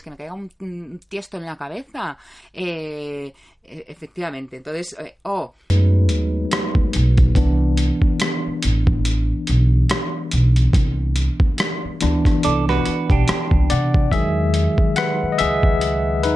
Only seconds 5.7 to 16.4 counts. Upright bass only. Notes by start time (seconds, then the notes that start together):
Already playing: F#2
6.11 D#2
6.76 C#2
6.96 B1
7.37 C2
8.47 muted upright bass stroke
8.65 A1
9.49 B1
10.33 B1
10.75 C2
11.85 muted upright bass stroke
12.03 D2
12.45 C2
12.87 muted upright bass stroke
13.11 B1
13.53 C2
13.71 C3
14.13 E2
15.23 muted upright bass stroke
15.41 C#2
16.25 D#2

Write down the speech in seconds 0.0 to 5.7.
Que me caiga un, tiesto en la cabeza. Eh, e, efectivamente. Entonces, o